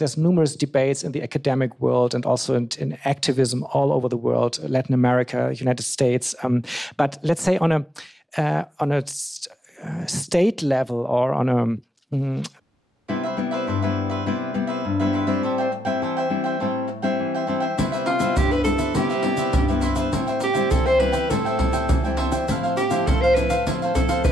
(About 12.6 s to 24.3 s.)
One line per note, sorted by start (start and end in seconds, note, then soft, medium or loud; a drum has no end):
13.08 13.64 C3 medium
13.08 13.26 G3 medium
13.08 13.26 B3 medium
13.08 13.22 E4 soft
13.08 13.26 E4 medium
13.08 13.22 B4 soft
13.08 13.22 C5 soft
13.08 13.22 E5 soft
13.23 13.37 B4 medium
13.23 13.37 C5 soft
13.23 13.37 E5 medium
13.37 13.76 G3 medium
13.37 13.77 B3 medium
13.37 13.77 E4 medium
13.37 muted cavaquinho stroke soft
13.51 13.66 B4 medium
13.51 13.66 C5 medium
13.51 13.65 E5 medium
13.67 14.23 G2 medium
13.67 13.80 E4 soft
13.67 13.81 B4 medium
13.67 13.81 C5 soft
13.67 13.81 E5 medium
13.82 14.21 G3 medium
13.82 14.22 B3 medium
13.82 14.22 E4 medium
13.82 14.10 B4 medium
13.82 14.10 C5 soft
13.82 14.08 E5 medium
14.10 14.24 B4 medium
14.10 14.25 C5 soft
14.10 14.24 E5 medium
14.26 14.81 C3 medium
14.26 14.51 G3 medium
14.26 14.51 B3 medium
14.26 14.53 E4 soft
14.26 14.51 E4 medium
14.26 14.54 B4 soft
14.26 14.54 C5 soft
14.26 14.54 E5 medium
14.54 14.82 G3 medium
14.54 14.82 B3 medium
14.54 14.83 E4 medium
14.54 muted cavaquinho stroke soft
14.67 14.97 B4 medium
14.67 14.98 C5 medium
14.67 14.97 E5 medium
14.85 15.40 G2 medium
14.99 15.24 G3 medium
14.99 15.24 B3 medium
14.99 15.24 E4 medium
14.99 15.13 B4 medium
14.99 15.13 C5 soft
14.99 15.13 E5 medium
15.13 15.27 E4 soft
15.13 15.27 B4 medium
15.13 15.27 C5 soft
15.13 15.26 E5 soft
15.27 15.67 G3 medium
15.27 15.67 C4 medium
15.27 15.67 E4 medium
15.27 15.42 B4 medium
15.27 15.42 C5 medium
15.27 15.41 E5 medium
15.43 15.99 A2 medium
15.43 15.57 A4 soft
15.43 15.57 C5 soft
15.43 15.57 E5 soft
15.43 15.57 G5 soft
15.58 15.71 C5 medium
15.58 15.71 E5 medium
15.58 15.71 G5 medium
15.72 muted cavaquinho stroke soft
15.85 16.25 G3 medium
15.85 16.25 C4 medium
15.85 16.26 E4 medium
15.85 16.01 C5 medium
15.85 16.00 E5 medium
15.85 15.99 G5 medium
16.02 16.57 E3 medium
16.02 16.15 A4 soft
16.02 16.16 C5 soft
16.02 16.16 E5 medium
16.02 16.15 G5 medium
16.17 16.45 C5 medium
16.17 16.44 E5 medium
16.17 16.43 G5 medium
16.30 16.55 G3 medium
16.30 16.55 C4 soft
16.30 16.56 E4 medium
16.44 16.59 C5 medium
16.44 16.59 E5 medium
16.44 16.58 G5 medium
16.60 17.16 A2 medium
16.60 16.88 G3 soft
16.60 16.88 C4 soft
16.60 16.89 E4 medium
16.60 16.86 A4 soft
16.60 16.87 C5 medium
16.60 16.87 E5 soft
16.60 16.88 G5 medium
16.87 muted cavaquinho stroke soft
17.02 17.43 G3 medium
17.02 17.43 C4 medium
17.02 17.43 E4 medium
17.02 17.33 C5 medium
17.02 17.32 E5 medium
17.02 17.32 G5 medium
17.19 17.75 E3 medium
17.34 17.47 C5 soft
17.34 17.47 E5 medium
17.34 17.48 G5 medium
17.47 17.65 G3 medium
17.47 17.66 C4 medium
17.47 17.66 E4 medium
17.47 17.61 A4 medium
17.47 17.61 C5 medium
17.47 17.61 E5 medium
17.47 17.59 G5 medium
17.60 17.76 C5 medium
17.60 17.76 E5 medium
17.60 17.75 G5 medium
17.77 18.34 C3 medium
17.77 18.17 G3 medium
17.77 18.17 B3 soft
17.77 17.91 E4 soft
17.77 18.17 E4 medium
17.77 17.92 B4 medium
17.77 17.92 C5 soft
17.77 17.91 E5 medium
17.77 pandeiro medium
17.77 shaker medium
17.77 surdo medium
17.92 18.06 B4 medium
17.92 18.05 C5 medium
17.92 18.06 E5 medium
17.92 pandeiro soft
17.92 shaker soft
18.06 18.39 F4 medium
18.06 muted cavaquinho stroke soft
18.06 pandeiro medium
18.19 18.60 G3 medium
18.19 18.61 B3 medium
18.19 18.61 E4 medium
18.19 18.35 B4 medium
18.19 18.35 C5 medium
18.19 18.34 E5 medium
18.19 pandeiro medium
18.19 shaker medium
18.36 18.93 G2 medium
18.36 18.50 E4 soft
18.36 18.53 G4 medium
18.36 18.51 B4 medium
18.36 18.50 C5 soft
18.36 18.50 E5 medium
18.36 pandeiro medium
18.36 shaker medium
18.36 surdo medium
18.51 18.63 B4 medium
18.51 18.78 B4 medium
18.51 18.79 C5 medium
18.51 18.77 E5 medium
18.51 pandeiro soft
18.51 shaker soft
18.64 18.90 G3 medium
18.64 18.91 B3 medium
18.64 18.91 E4 medium
18.64 18.92 A4 medium
18.64 pandeiro medium
18.64 shaker medium
18.78 18.94 B4 medium
18.78 18.94 C5 medium
18.78 18.93 E5 medium
18.78 pandeiro medium
18.78 shaker medium
18.94 19.51 C3 medium
18.94 19.13 G3 soft
18.94 19.13 B3 medium
18.94 19.08 E4 soft
18.94 19.13 E4 medium
18.94 19.80 G4 medium
18.94 19.09 B4 medium
18.94 19.09 C5 soft
18.94 19.09 E5 medium
18.94 pandeiro medium
18.94 shaker medium
18.94 surdo medium
19.10 19.24 B4 medium
19.10 19.23 C5 medium
19.10 19.23 E5 medium
19.10 pandeiro soft
19.10 shaker soft
19.23 19.63 G3 medium
19.23 19.64 B3 medium
19.23 19.64 E4 medium
19.23 muted cavaquinho stroke soft
19.23 pandeiro medium
19.37 19.67 B4 medium
19.37 19.68 C5 medium
19.37 19.67 E5 medium
19.37 pandeiro medium
19.37 shaker medium
19.53 20.10 G2 medium
19.53 pandeiro medium
19.53 shaker medium
19.53 surdo loud
19.68 20.08 G3 medium
19.68 20.09 B3 medium
19.68 20.09 E4 medium
19.68 19.83 B4 soft
19.68 19.82 C5 soft
19.68 19.82 E5 soft
19.68 pandeiro soft
19.68 shaker soft
19.81 19.96 E4 medium
19.81 19.96 B4 medium
19.81 19.97 C5 medium
19.81 19.95 E5 medium
19.81 pandeiro medium
19.81 shaker medium
19.96 20.11 B4 medium
19.96 20.11 C5 medium
19.96 20.11 E5 medium
19.96 pandeiro medium
19.96 shaker medium
20.12 20.69 A2 medium
20.12 20.40 G3 medium
20.12 20.40 C4 medium
20.12 20.41 E4 medium
20.12 20.26 A4 soft
20.12 20.26 C5 soft
20.12 20.27 E5 soft
20.12 20.25 G5 soft
20.12 pandeiro medium
20.12 shaker medium
20.12 surdo medium
20.27 20.40 C5 medium
20.27 20.40 E5 medium
20.27 20.40 G5 medium
20.27 pandeiro soft
20.27 shaker soft
20.40 20.73 G4 medium
20.40 muted cavaquinho stroke soft
20.40 pandeiro medium
20.40 shaker medium
20.53 20.95 G3 medium
20.53 20.96 C4 medium
20.53 20.96 E4 medium
20.53 20.70 C5 medium
20.53 20.69 E5 medium
20.53 20.68 G5 medium
20.53 pandeiro medium
20.53 shaker medium
20.70 21.28 E3 medium
20.70 20.84 A4 medium
20.70 20.88 A4 medium
20.70 20.85 C5 medium
20.70 20.85 E5 soft
20.70 20.84 G5 medium
20.70 pandeiro medium
20.70 shaker medium
20.70 surdo medium
20.85 21.01 C5 medium
20.85 21.13 C5 medium
20.85 21.12 E5 medium
20.85 21.11 G5 medium
20.85 pandeiro soft
20.85 shaker soft
21.00 21.26 G3 medium
21.00 21.26 C4 medium
21.00 21.26 E4 medium
21.00 21.31 B4 loud
21.00 pandeiro medium
21.12 21.28 C5 soft
21.12 21.28 E5 medium
21.12 21.27 G5 medium
21.12 pandeiro medium
21.12 shaker medium
21.30 21.87 A2 medium
21.30 21.55 G3 medium
21.30 21.56 C4 medium
21.30 21.56 E4 medium
21.30 22.18 A4 medium
21.30 21.44 A4 soft
21.30 21.44 C5 soft
21.30 21.45 E5 soft
21.30 21.44 G5 medium
21.30 pandeiro medium
21.30 shaker medium
21.30 surdo medium
21.45 21.58 C5 medium
21.45 21.58 E5 medium
21.45 21.58 G5 medium
21.45 pandeiro soft
21.45 shaker soft
21.59 21.99 G3 medium
21.59 21.99 C4 medium
21.59 22.00 E4 medium
21.59 muted cavaquinho stroke soft
21.59 pandeiro medium
21.59 surdo medium
21.73 22.03 C5 medium
21.73 22.02 E5 medium
21.73 22.02 G5 medium
21.73 pandeiro medium
21.73 shaker medium
21.89 22.45 E3 medium
21.89 pandeiro medium
21.89 shaker medium
21.89 surdo loud
22.04 22.44 G3 medium
22.04 22.44 C4 medium
22.04 22.45 E4 medium
22.04 22.16 C5 soft
22.04 22.17 E5 soft
22.04 22.17 G5 soft
22.04 pandeiro soft
22.04 shaker soft
22.17 22.31 A4 medium
22.17 22.32 C5 medium
22.17 22.32 E5 medium
22.17 22.30 G5 medium
22.17 pandeiro medium
22.32 22.47 C5 medium
22.32 22.47 E5 medium
22.32 22.46 G5 medium
22.32 pandeiro medium
22.32 shaker medium
22.48 23.04 A2 medium
22.48 22.76 F3 medium
22.48 22.76 C4 medium
22.48 22.62 E4 soft
22.48 22.76 E4 medium
22.48 22.62 A4 medium
22.48 22.63 C5 soft
22.48 22.62 F5 medium
22.48 pandeiro medium
22.48 shaker medium
22.48 surdo medium
22.63 22.77 A4 medium
22.63 22.77 C5 medium
22.63 22.76 F5 medium
22.63 pandeiro soft
22.63 shaker soft
22.77 23.08 G4 medium
22.77 muted cavaquinho stroke soft
22.77 pandeiro medium
22.77 shaker medium
22.90 23.31 F3 medium
22.90 23.31 C4 medium
22.90 23.31 E4 medium
22.90 23.06 A4 medium
22.90 23.05 C5 medium
22.90 23.05 F5 medium
22.90 pandeiro medium
22.90 shaker medium
23.07 23.63 A2 medium
23.07 23.21 E4 soft
23.07 23.23 A4 medium
23.07 23.21 A4 medium
23.07 23.21 C5 medium
23.07 23.22 F5 medium
23.07 pandeiro medium
23.07 shaker medium
23.07 surdo medium
23.21 23.36 C5 medium
23.21 23.50 C5 medium
23.21 23.49 F5 medium
23.21 pandeiro soft
23.21 shaker soft
23.26 23.51 A4 medium
23.34 23.53 F3 medium
23.34 23.54 C4 medium
23.34 23.54 E4 medium
23.34 23.65 B4 medium
23.34 pandeiro medium
23.34 shaker medium
23.50 23.65 A4 medium
23.50 23.64 C5 medium
23.50 23.64 F5 medium
23.50 pandeiro medium
23.50 shaker medium
23.66 24.22 A2 medium
23.66 23.91 F3 medium
23.66 23.91 C4 medium
23.66 23.79 E4 medium
23.66 23.91 E4 medium
23.66 23.80 A4 soft
23.66 23.80 C5 medium
23.66 23.81 F5 medium
23.66 pandeiro medium
23.66 shaker medium
23.66 surdo medium
23.82 23.95 A4 medium
23.82 23.95 C5 medium
23.82 23.95 F5 medium
23.82 pandeiro soft
23.82 shaker soft
23.94 24.22 F3 medium
23.94 24.23 C4 medium
23.94 24.23 E4 medium
23.94 24.22 A4 medium
23.94 muted cavaquinho stroke soft
23.94 pandeiro medium
23.94 shaker medium
23.94 surdo medium
24.09 24.31 A4 medium
24.09 24.31 C5 medium
24.09 24.31 F5 medium
24.09 pandeiro medium
24.09 shaker medium
24.24 24.31 A2 medium
24.24 24.31 B4 medium
24.24 pandeiro medium
24.24 shaker medium
24.24 surdo loud